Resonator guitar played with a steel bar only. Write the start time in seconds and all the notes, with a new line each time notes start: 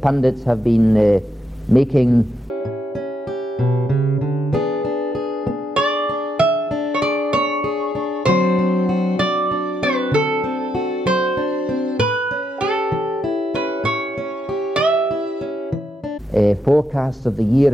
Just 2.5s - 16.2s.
5.76 D5
6.39 E5
6.94 C#5
7.02 D5
7.33 C#5
8.25 C5
9.19 D5
9.83 B4
10.14 A4
11.07 C5
11.99 B4
12.61 A4
13.55 B4
13.85 C#5
14.76 E5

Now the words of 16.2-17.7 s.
uh, forecasts of the year